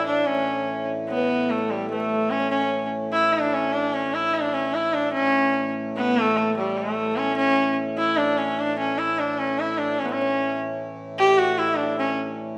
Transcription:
0.00 0.24 A2 medium
0.00 0.24 E3 medium
0.00 0.36 E5 medium
0.06 0.28 D4 medium
0.26 5.14 A2 medium
0.26 5.14 E3 medium
0.26 0.87 C#4 medium
0.35 0.92 C#5 medium
1.09 1.52 B3 medium
1.09 1.17 C#5 soft
1.17 1.59 B4 medium
1.50 1.72 A3 medium
1.58 1.93 A4 medium
1.71 1.90 G3 medium
1.91 2.32 A3 medium
1.91 1.99 B4 soft
2.00 2.38 A4 medium
2.31 2.50 C#4 medium
2.40 2.60 C#5 medium
2.51 2.88 C#4 medium
2.61 2.99 C#5 medium
3.12 3.35 E4 medium
3.33 3.55 D4 medium
3.54 3.74 C#4 medium
3.73 3.96 D4 medium
3.94 4.16 C#4 medium
4.14 4.36 E4 medium
4.34 4.55 D4 medium
4.54 4.76 C#4 medium
4.74 4.95 E4 medium
4.93 5.12 D4 medium
5.13 9.97 A2 medium
5.13 9.96 E3 medium
5.13 5.71 C#4 loud
5.97 6.21 B3 medium
6.21 6.37 A3 medium
6.37 6.57 A3 medium
6.57 6.79 G3 medium
6.78 7.19 A3 medium
7.17 7.37 C#4 medium
7.37 7.75 C#4 medium
7.98 8.19 E4 medium
8.17 8.39 D4 medium
8.38 8.61 C#4 medium
8.59 8.78 D4 medium
8.79 9.00 C#4 medium
8.98 9.20 E4 medium
9.19 9.40 D4 medium
9.38 9.61 C#4 medium
9.60 9.80 E4 medium
9.78 10.00 D4 medium
9.98 12.57 A2 medium
9.98 12.57 E3 medium
9.98 10.07 C#4 medium
10.05 10.14 B3 medium
10.05 10.20 C#5 medium
10.13 10.59 C#4 medium
10.22 10.65 C#5 medium
11.19 11.39 G4 loud
11.27 11.69 G5 medium
11.38 11.60 F#4 medium
11.59 11.79 E4 medium
11.68 12.09 E5 medium
11.78 11.98 D4 medium
11.99 12.17 C#4 medium
12.09 12.27 C#5 soft

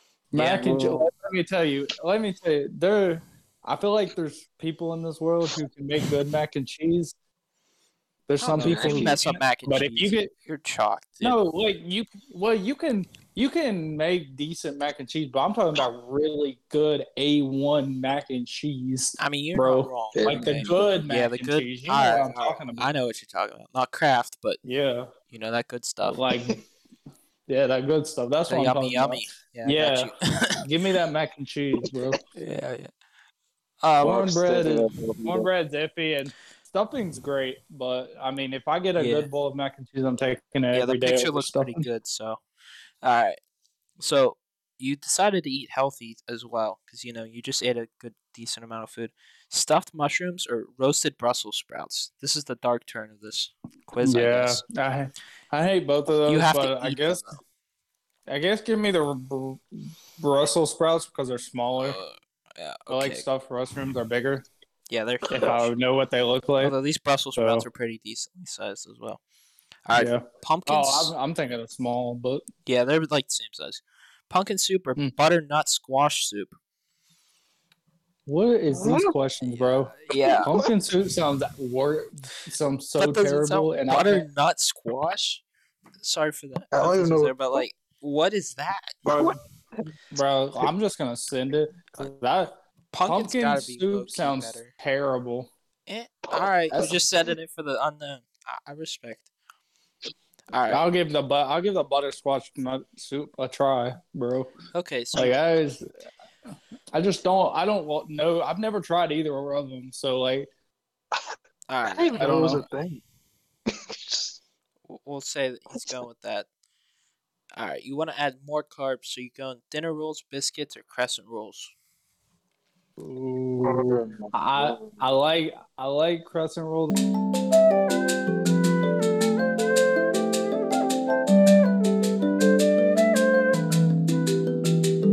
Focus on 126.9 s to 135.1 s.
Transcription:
126.90 127.14 C4 medium
126.90 127.14 E5 medium
126.95 127.33 C4 medium
126.95 maracas medium
127.14 127.71 A5 medium
127.33 127.71 C5 medium
127.33 127.90 A5 medium
127.33 maracas medium
127.51 127.72 E5 loud
127.51 128.08 E5 medium
127.51 maracas medium
127.70 127.89 G4 medium
127.70 127.89 D5 loud
127.70 128.08 G5 medium
127.88 128.08 C4 medium
127.88 128.46 F4 medium
127.88 128.45 C5 medium
127.88 128.27 D5 medium
127.88 maracas medium
128.08 128.64 F4 medium
128.08 maracas medium
128.27 128.63 F3 medium
128.27 128.84 G4 medium
128.27 128.82 A4 medium
128.45 128.83 F3 medium
128.45 129.02 C4 medium
128.45 129.01 B4 loud
128.45 maracas medium
128.64 129.02 F3 medium
128.64 129.21 F4 medium
128.64 maracas medium
128.83 129.21 A4 medium
128.83 129.21 D5 medium
128.83 129.40 D5 medium
128.99 129.39 A3 medium
128.99 129.39 A4 loud
128.99 maracas medium
129.21 129.58 A3 medium
129.21 maracas medium
129.37 129.56 C5 medium
129.37 129.96 F5 medium
129.57 129.96 A4 medium
129.57 130.10 C5 loud
129.57 130.14 F5 medium
129.57 maracas medium
129.76 130.31 C5 medium
129.76 maracas medium
129.96 130.15 E4 medium
129.96 130.34 E5 medium
130.12 130.33 A3 medium
130.12 130.55 G4 medium
130.12 130.52 B4 medium
130.12 130.71 C5 medium
130.12 maracas medium
130.33 130.89 C5 medium
130.33 maracas medium
130.52 130.89 C4 medium
130.52 130.63 A4 medium
130.52 131.08 D5 medium
130.52 131.07 E5 medium
130.62 130.74 G4 medium
130.71 131.09 C4 medium
130.71 130.83 F5 medium
130.71 131.27 G5 medium
130.71 maracas medium
130.82 130.90 G4 medium
130.90 131.27 C4 medium
130.90 131.47 C5 medium
130.90 maracas medium
131.06 131.25 C5 medium
131.06 131.46 E5 medium
131.06 131.65 A5 medium
131.10 131.47 A5 medium
131.25 131.65 G3 medium
131.25 131.65 D5 medium
131.25 maracas medium
131.47 131.84 G3 medium
131.47 maracas medium
131.63 131.82 B4 medium
131.63 132.22 E5 medium
131.80 132.17 A4 medium
131.84 132.22 G4 medium
131.84 132.40 E5 medium
131.84 maracas medium
132.02 132.59 B4 medium
132.02 maracas medium
132.18 132.40 B4 medium
132.22 132.41 D4 medium
132.22 132.59 D5 medium
132.39 132.59 G3 medium
132.39 132.58 A4 medium
132.39 132.97 A4 medium
132.39 132.58 C5 medium
132.39 maracas medium
132.59 133.15 A4 medium
132.59 132.94 D5 medium
132.59 maracas medium
132.78 133.14 A3 medium
132.78 133.34 B4 medium
132.96 133.34 A3 medium
132.96 133.15 E5 loud
132.96 133.53 E5 medium
132.96 maracas medium
133.14 133.53 A3 medium
133.14 133.72 A4 medium
133.14 133.54 C5 loud
133.14 maracas medium
133.33 133.71 C5 medium
133.33 133.90 F5 medium
133.33 133.72 F5 medium
133.53 133.91 E3 medium
133.53 133.90 B4 medium
133.53 maracas medium
133.70 134.09 E3 medium
133.70 maracas medium
133.90 134.47 C4 medium
134.08 134.65 C4 medium
134.08 134.46 E4 medium
134.08 134.48 B4 medium
134.08 maracas medium
134.27 134.65 G4 medium
134.27 maracas medium
134.47 134.66 B3 medium
134.47 134.84 B4 medium
134.64 134.83 E3 medium
134.64 135.02 F4 medium
134.64 135.12 G4 medium
134.64 maracas medium
134.84 135.12 G4 medium
134.84 maracas medium
135.02 135.12 G3 medium
135.02 135.12 A4 medium
135.02 135.12 B4 medium

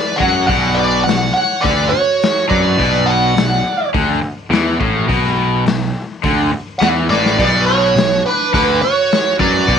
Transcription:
0.00 0.17 B4 medium
0.00 0.19 D5 medium
0.16 0.47 F#3 loud
0.16 0.46 C#5 medium
0.16 0.46 F#5 medium
0.20 0.47 F#2 medium
0.20 kick loud
0.20 snare soft
0.47 1.02 B1 medium
0.47 1.05 B2 loud
0.47 0.75 D5 medium
0.47 0.77 F#5 loud
0.47 kick loud
0.47 open hi-hat medium
0.75 1.04 B4 medium
0.75 1.03 D5 loud
1.04 1.33 B1 medium
1.04 1.29 B2 medium
1.04 1.32 D5 medium
1.04 1.32 F#5 medium
1.04 open hi-hat medium
1.09 snare loud
1.33 1.61 C#5 medium
1.33 1.64 F#5 medium
1.61 1.91 D2 medium
1.61 1.92 D3 medium
1.61 1.89 B4 medium
1.61 1.89 D5 loud
1.61 kick loud
1.61 open hi-hat medium
1.89 2.45 F#4 medium
1.89 2.45 C#5 medium
1.89 muted overdriven electric guitar stroke medium
1.89 muted picked electric bass stroke soft
2.22 snare loud
2.22 open hi-hat medium
2.49 2.77 F#2 medium
2.49 2.78 F#3 loud
2.49 3.03 B4 medium
2.49 3.09 D5 medium
2.49 kick loud
2.78 3.33 B1 medium
2.78 3.35 B2 loud
2.78 kick medium
2.78 open hi-hat soft
3.06 3.90 D5 medium
3.06 3.90 F#5 medium
3.36 3.63 B1 medium
3.36 3.60 B2 medium
3.36 snare loud
3.36 open hi-hat medium
3.94 4.21 D2 medium
3.94 4.22 D3 loud
3.94 kick loud
3.94 open hi-hat medium
4.22 muted overdriven electric guitar stroke medium
4.22 muted picked electric bass stroke soft
4.50 4.78 E2 medium
4.50 4.79 E3 loud
4.50 snare loud
4.50 open hi-hat soft
4.80 5.08 A1 loud
4.80 5.08 A2 loud
4.80 kick loud
5.08 5.63 B1 medium
5.08 5.65 B2 loud
5.08 kick medium
5.08 open hi-hat soft
5.25 snare soft
5.66 5.94 B1 medium
5.66 5.90 B2 medium
5.66 snare loud
5.66 open hi-hat medium
6.23 6.51 D2 medium
6.23 6.52 D3 medium
6.23 kick loud
6.23 open hi-hat medium
6.52 muted picked electric bass stroke soft
6.52 muted overdriven electric guitar stroke medium
6.79 7.09 E2 medium
6.79 7.09 E3 loud
6.79 6.87 F#5 loud
6.79 snare loud
6.79 open hi-hat soft
6.83 6.91 D5 medium
7.10 7.37 A1 medium
7.10 7.38 A2 loud
7.10 7.38 B4 medium
7.10 7.38 D5 medium
7.10 snare medium
7.26 snare medium
7.39 7.93 B1 medium
7.39 7.95 B2 loud
7.39 7.67 B4 medium
7.39 7.66 D5 loud
7.39 kick loud
7.39 open hi-hat medium
7.39 crash medium
7.66 8.22 F#4 medium
7.66 8.21 C#5 loud
7.96 8.23 B1 medium
7.96 8.20 B2 medium
7.96 snare loud
7.96 open hi-hat soft
8.26 8.53 D4 medium
8.26 8.53 B4 medium
8.54 8.81 D2 medium
8.54 8.82 D3 medium
8.54 8.81 D4 medium
8.54 8.84 B4 medium
8.54 kick loud
8.54 open hi-hat medium
8.81 9.37 F#4 medium
8.81 9.36 C#5 medium
8.81 muted overdriven electric guitar stroke medium
8.81 muted picked electric bass stroke soft
9.11 snare loud
9.11 open hi-hat medium
9.39 9.66 F#2 medium
9.39 9.67 F#3 loud
9.39 9.79 B4 medium
9.39 9.79 D5 medium
9.39 kick loud
9.39 snare soft
9.68 9.79 B1 medium
9.68 9.79 B2 medium
9.68 kick loud
9.68 open hi-hat soft

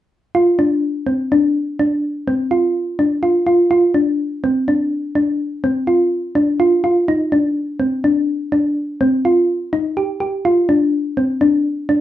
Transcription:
0.35 0.47 F4 medium
0.59 0.84 D4 medium
1.07 1.19 C4 medium
1.32 1.57 D4 medium
1.79 2.04 D4 medium
2.28 2.40 C4 medium
2.51 2.76 F4 medium
2.99 3.12 D4 medium
3.23 3.35 F4 medium
3.47 3.59 F4 medium
3.71 3.83 F4 medium
3.94 4.20 D4 medium
4.44 4.56 C4 medium
4.68 4.93 D4 medium
5.15 5.41 D4 medium
5.64 5.76 C4 medium
5.87 6.13 F4 medium
6.35 6.48 D4 medium
6.60 6.72 F4 medium
6.84 6.97 F4 medium
7.08 7.21 D#4 medium
7.32 7.57 D4 medium
7.80 7.92 C4 medium
8.04 8.29 D4 medium
8.52 8.77 D4 medium
9.01 9.13 C4 medium
9.25 9.50 F4 medium
9.73 9.85 D#4 medium
9.97 10.10 G4 medium
10.20 10.33 G4 medium
10.45 10.58 F4 medium
10.69 10.94 D4 medium
11.17 11.30 C4 medium
11.41 11.66 D4 medium
11.89 12.00 D4 medium

